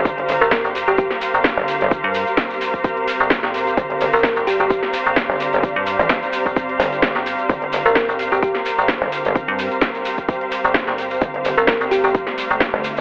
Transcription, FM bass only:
X:1
M:4/4
L:1/16
Q:"Swing 16ths" 1/4=129
K:Gm
V:1 name="FM bass" clef=bass
z3 B,,,2 G,,,2 G,,,2 z2 G,,,2 z3 | z G,,2 z8 G,,,2 G,,,3 | z3 B,,,2 G,,,2 G,,,2 z2 G,,,2 z3 | z G,,2 z4 G,,,3 z3 G,,,2 z |
z3 B,,,2 G,,,2 G,,,2 z2 G,,,2 z3 | z G,,2 z8 G,,,2 G,,,3 | z3 B,,,2 G,,,2 G,,,2 z2 G,,,2 z3 |]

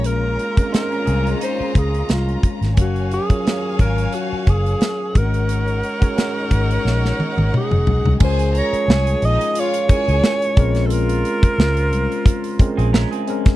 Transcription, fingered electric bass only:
X:1
M:4/4
L:1/16
Q:"Swing 16ths" 1/4=88
K:Db
V:1 name="Fingered electric bass" clef=bass
B,,,3 z3 C,,2 z2 D,,2 C,,2 z A,,, | G,,,3 z3 A,,,2 z2 G,,,2 z2 A,,,2- | A,,,3 z3 A,,,2 B,,,2 z A,,, z F,,, _C,, =C,, | D,,3 z C,,2 B,,, z4 D,, z2 B,,,2- |
B,,,3 z D,,2 C,, z4 B,,,2 z3 |]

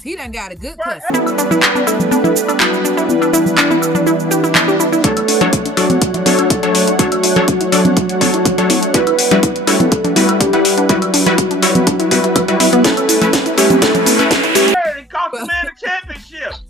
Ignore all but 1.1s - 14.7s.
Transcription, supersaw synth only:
X:1
M:4/4
L:1/16
Q:1/4=123
K:D
V:1 name="Supersaw synth"
z16 | z16 | [F,DAc] z2 [F,DAc] z2 [F,DAd] z3 [F,DAc]3 [F,DAc]3 | [F,DAc] z2 [F,DAc] z2 [F,DAd] z3 [F,DAc]3 [F,DAc]3 |
[G,EFB] z2 [G,EFB] z2 [G,EFc] z3 [G,EFB]3 [G,EBf]3 | [G,EFB] z2 [G,EFB] z2 [G,EFc] z3 [G,EFB]3 [G,EFB]3 | [A,CEB] z2 [A,CEB] z2 [A,CEc] z [A,CEB] z2 [A,CEB] z2 [A,CEc] z |]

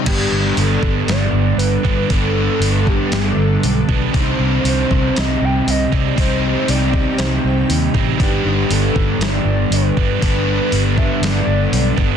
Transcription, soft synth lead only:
X:1
M:4/4
L:1/8
Q:1/4=118
K:G
V:1 name="Soft synth lead"
G2 A2 d2 B2 | A3 G A3 z | c2 c2 _e g e d | c2 d2 c2 z2 |
G2 A2 d2 B2 | B3 e d3 z |]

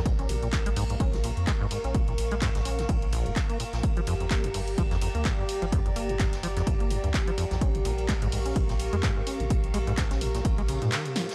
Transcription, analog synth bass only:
X:1
M:4/4
L:1/16
Q:"Swing 16ths" 1/4=127
K:Bb
V:1 name="Analog synth bass" clef=bass
B,,,2 B,,,3 B,,,3 B,,,3 F,, z3 B,,,- | B,,,2 B,,,3 B,,,3 B,,,3 F,,, z3 B,,, | z2 G,,,3 G,,,3 G,,,3 D,, z3 G,,,- | G,,,2 G,,,3 G,,,3 G,,,3 D,, z3 B,,,- |
B,,,2 B,,,3 B,,,3 B,,,3 F,, z3 B,,,- | B,,,2 B,,,3 B,,,3 B,,,3 B,, z4 |]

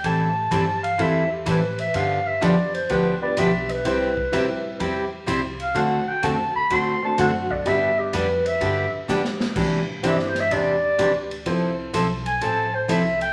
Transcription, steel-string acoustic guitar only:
X:1
M:4/4
L:1/8
Q:"Swing" 1/4=126
K:C
V:1 name="Steel-string acoustic guitar"
[E,G,CEA] z [E,G,CEA] z [E,G,CEA] z [E,G,CEA] z | [D,F,B,DG] z [D,F,B,DG] z [D,F,B,DG] z [D,F,B,DG] z | [C,G,CEG] z [C,G,CEG] z [C,G,CEG] z [C,G,CEG] z | [D,A,C^FA] z [D,A,CFA] z [D,A,CFA] z [D,A,CFA] z |
[D,G,B,DG] z [D,G,B,DG] z [D,G,B,DG] z [D,G,B,DG] z | [C,E,DG] z [C,E,DG] z [C,E,DG] z [C,E,DG] z | [F,CEA] z [F,CEA] z [F,CEA] z [F,CEA] z |]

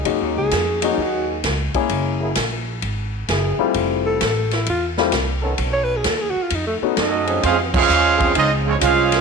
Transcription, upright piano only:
X:1
M:4/4
L:1/8
Q:"Swing" 1/4=130
K:Db
V:1 name="Upright piano"
[A,B,DEG]3 [A,B,DEG] z3 [A,B,D_FA]- | [A,B,D_FA]2 z4 z [=G,=A,CF=F]- | [=G,=A,C_F=F]2 z3 [G,A,C=EF] z2 | z4 z [=A,_CDEG] z2 |
z8 |]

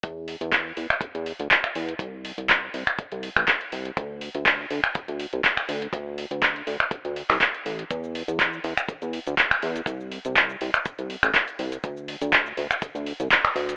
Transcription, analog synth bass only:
X:1
M:4/4
L:1/16
Q:"Swing 16ths" 1/4=122
K:C
V:1 name="Analog synth bass" clef=bass
E,,3 E,,3 E,, z E,, E,, z D,, z2 E,, z | C,,3 C,,3 C,, z2 C,, z A,,, z2 C,, z | D,,3 D,,3 D,, z D,, D,, z C,, z2 D,, z | D,,3 D,,3 D,, z2 D,, z C,, z2 A,,, z |
E,,3 E,,3 E,, z E,, E,, z D,, z2 E,, z | C,,3 C,,3 C,, z2 C,, z A,,, z2 C,, z | D,,3 D,,3 D,, z D,, D,, z C,, z2 D,, z |]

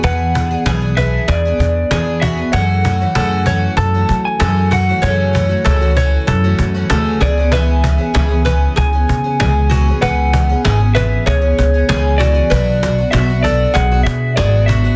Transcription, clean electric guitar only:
X:1
M:4/4
L:1/16
Q:1/4=96
K:F#m
V:1 name="Clean electric guitar"
f4 z2 e2 d6 e2 | f8 a3 g3 f2 | c12 z2 d2 | e8 g8 |
f4 z2 e2 c6 d2- | d4 e2 d2 f2 e2 d2 e2 |]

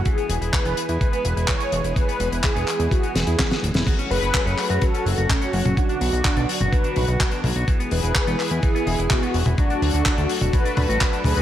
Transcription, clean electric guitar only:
X:1
M:4/4
L:1/16
Q:1/4=126
K:Emix
V:1 name="Clean electric guitar" clef=bass
E, B, E, E E, B, E, E E, B, E, E E, B, E, E | E, B, E, E E, B, E, E E, B, E, E E, B, E, E | F, C F, F F, C F, F F, C F, F F, C F, F | F, D F, F F, D F, F F, D F, F F, D F, F |
E, B, E, E E, B, E, E E, B, E, E E, B, E, E | F, D F, F F, D F, F F, D F, F F, D F, F |]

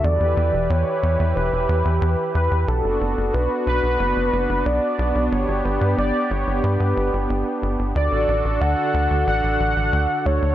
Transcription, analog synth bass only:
X:1
M:4/4
L:1/16
Q:1/4=91
K:Bm
V:1 name="Analog synth bass" clef=bass
E,, E,, E,, E,,, E,, z E,, E,, E,,, E,,, E,, E,, E,, z E,, E,, | B,,, F,,, F,,, F,,, B,,, z B,,, B,,, F,,, F,,, F,,, F,,, B,,, z B,,, B,,, | G,,, G,,, G,,, G,, G,,, z G,,, G,,, G,, G,, G,,, G,,, G,,, z G,,, G,,, | D,, A,,, A,,, A,,, D,, z D,, D,, A,,, A,,, A,,, A,,, D,, z D,, D,, |]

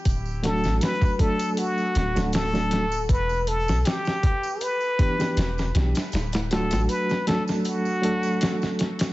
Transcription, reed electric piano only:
X:1
M:4/4
L:1/16
Q:"Swing 16ths" 1/4=79
K:Dmix
V:1 name="Reed electric piano"
z2 [F,A,DF]4 [F,A,DA]4- [F,A,DA] [F,A,DA]2 [F,A,DA]2 z | z8 z2 [E,B,DG] [E,B,DG] z2 [E,B,DG] z | z2 [F,A,DF]4 [F,A,DA]4 [F,A,DA]6 |]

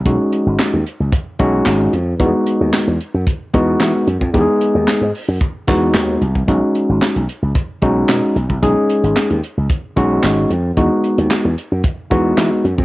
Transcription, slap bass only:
X:1
M:4/4
L:1/16
Q:1/4=112
K:B
V:1 name="Slap bass" clef=bass
B,,, z2 G,,, z D,, z C,, z2 B,,,2 G,,,2 ^E,,2 | E,, z2 D,, z E,, z F,, z2 E,,2 E, z F,, ^E,, | E,, z2 D,, z G,, z F,, z2 E,,2 D,,2 =C,,2 | B,,, z2 G,,, z B,,, z C,, z2 B,,,2 B,, z B,,, =C,, |
B,,, z2 G,,, z D,, z C,, z2 B,,,2 G,,,2 ^E,,2 | E,, z2 D,, z E,, z F,, z2 E,,2 E, z F,, ^E,, |]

